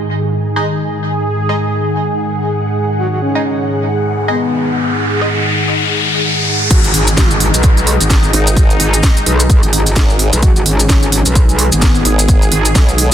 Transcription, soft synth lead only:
2.99 F#4
3.12 F#4
3.22 C#4
4.29 B3
6.71 F#4
6.84 F#4
6.94 G#4
10.43 F#4
10.56 F#4
10.66 C#4
11.72 B3

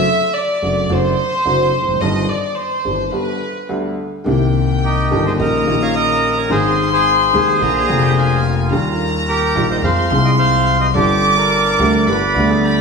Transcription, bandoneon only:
4.84 D#4 G4
5.26 G#4 C5
5.40 A#4 D#5
5.82 C#5 F5
5.95 A#4 D#5
6.37 A#4 C#5
6.51 G#4 C5
6.93 G#4 C5
9.28 G4 A#4
9.71 C5 D#5
9.84 C5 F5
10.25 D#5 G5
10.39 C5 F5
10.81 C5 D#5
10.96 G4 D5
11.37 A#4 D5

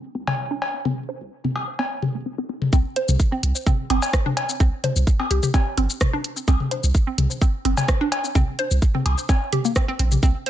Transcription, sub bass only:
0.15 C2
0.27 C2
0.62 G1
0.85 C2
1.21 C2
1.56 C2
2.03 G1
2.73 C2
3.09 C2
3.43 C2
3.90 G1
4.60 C2
4.96 C2
5.31 C2
5.77 G1
6.48 C2
6.84 C2
7.18 C2
7.65 G1
8.35 C2
8.71 C2
9.06 C2
9.99 A#1
10.23 C2

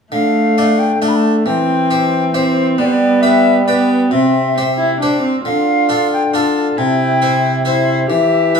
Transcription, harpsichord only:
0.12 D3
0.58 A3 D4 D5
1.02 A3 D4 D5
1.46 E3
1.91 G4 C5
2.34 G4 C5
2.78 G3
3.23 G4 B4
3.68 G4 B4
4.11 C3
4.58 G4 C5
5.02 G4 C5
5.45 D3
5.89 D4 F4 A4
6.34 D4 F4 A4
6.78 C3
7.22 E4 C5
7.65 E4 C5
8.10 E3
8.55 E4 B4

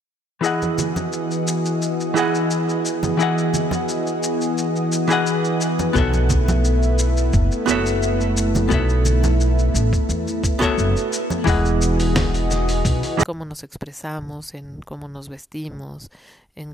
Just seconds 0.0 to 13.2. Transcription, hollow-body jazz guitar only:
0.41 E3 E4 G#4 D#5
0.46 F#5
2.14 E3 E4 G#4 D#5
2.19 F#5
3.17 E3 E4 G#4 D#5
3.22 F#5
5.08 E3 E4 G#4 D#5
5.13 F#5
5.93 B3 F#4 A4 C#5
5.98 E5
7.66 B3 F#4 A4 C#5
7.71 E5
8.69 B3 F#4 A4 C#5
8.74 E5
10.59 B3 F#4 A4 C#5
10.64 E5
11.44 E3 E4 G#4 D#5
11.49 F#5
13.17 E3 E4 G#4

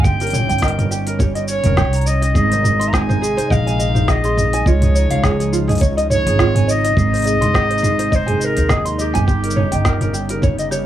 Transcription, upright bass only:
Already playing: G1
0.50 G1
1.66 F1
1.78 C2
2.35 G#1
3.51 A#1
4.66 C#2
5.11 C#2
6.26 G#1
6.97 G#1
7.41 G#1
8.57 D#2
9.15 G1
9.73 G1

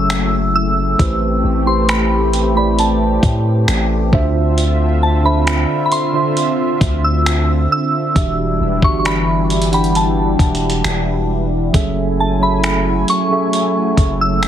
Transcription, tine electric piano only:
Already playing: F#3 C#4 G#4 A4 E5
0.98 A3 E4 G4 B4 C5
1.65 A3 E4 G4 B4 C5
2.55 A3 E4 G4 B4 D5
4.11 D3 D4 F4 C5 E5
5.23 D3 D4 F4 C5 E5
6.13 D3 D4 F4 C5 E5
8.14 E3 D4 F#4 G4 E5
8.81 E3 D4 F#4 G4 E5
9.71 E3 D4 G4 F#5 G5
11.72 F#3 C#4 G#4 A4 E5
12.40 F#3 C#4 G#4 A4 E5
13.29 F#3 C#4 G#4 A4 E5

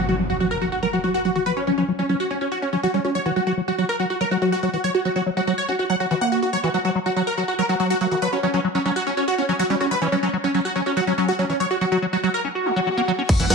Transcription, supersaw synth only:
0.09 F#4
0.30 F#4
0.40 F#4
0.51 A#4
0.62 F#4
0.72 F#4
0.83 A#4
0.93 F#4
1.04 F#4
1.14 F#4
1.25 F#4
1.35 F#4
1.46 B4
1.57 C#4
1.67 C#4
1.78 C#4
1.99 C#4
2.09 C#4
2.20 F#4
2.31 C#4
2.41 C#4
2.52 F#4
2.62 C#4
2.73 C#4
2.83 F#4
2.94 C#4
3.04 C#4
3.15 C#5
3.26 F#4
3.36 F#4
3.47 F#4
3.68 F#4
3.78 F#4
3.89 A#4
4.00 F#4
4.10 F#4
4.21 A#4
4.31 F#4
4.42 F#4
4.52 F#4
4.63 F#4
4.74 F#4
4.84 C#5
4.95 F#4
5.05 F#4
5.16 F#4
5.37 F#4
5.47 F#4
5.58 C#5
5.69 F#4
5.79 F#4
5.90 F#5
6.00 F#4
6.11 F#4
6.21 F#5
6.32 F#4
6.42 F#4
6.53 C#5
6.64 F#4
6.74 F#4
6.85 F#4
7.06 F#4
7.16 F#4
7.27 A#4
7.38 F#4
7.48 F#4
7.59 A#4
7.69 F#4
7.80 F#4
7.90 F#4
8.01 F#4
8.11 F#4
8.22 B4
8.33 C#4
8.43 C#4
8.54 C#4
8.75 C#4
8.85 C#4
8.96 F#4
9.07 C#4
9.17 C#4
9.28 F#4
9.38 C#4
9.49 C#4
9.59 F#4
9.70 C#4
9.81 C#4
9.91 B4
10.02 C#4
10.12 C#4
10.23 C#4
10.44 C#4
10.54 C#4
10.65 F#4
10.76 C#4
10.86 C#4
10.97 F#4
11.07 C#4
11.18 C#4
11.28 F#4
11.39 C#4
11.50 C#4
11.60 C#5
11.71 F#4
11.81 F#4
11.92 F#4
12.13 F#4
12.24 F#4
12.34 A#4
13.29 C#6
13.40 F#5
13.50 F#5

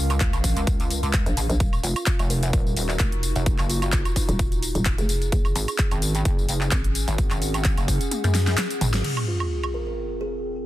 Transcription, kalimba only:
1.84 F4
2.30 A#4
2.43 A#4
2.53 A#4
3.70 F4
4.16 D#4
4.29 D#4
4.98 G#4
9.28 F4
9.74 A#4
9.87 A#4
10.21 G#4

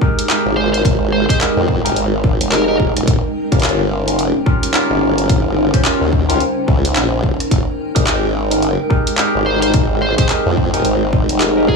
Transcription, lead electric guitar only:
0.57 C5
0.73 C5
1.12 C5
1.29 C5
2.51 A#4
2.68 A#4
9.46 C5
9.62 C5
10.02 C5
10.18 C5
11.68 G#4

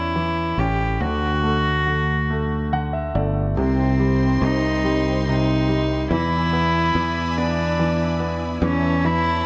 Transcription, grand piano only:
Already playing: E3 C#4 C#5
0.16 E3
0.58 C#4
1.01 D3
1.43 A3
1.86 D3
2.30 A3
2.73 D3 F#5
2.93 E5
3.15 A3 D5
3.57 C3
4.00 G3
4.42 C3
4.84 G3
5.28 C3
5.69 G3
6.12 E3
6.53 B3
6.95 E3
7.38 B3
7.79 E3
8.20 B3
8.62 E3
9.05 E3

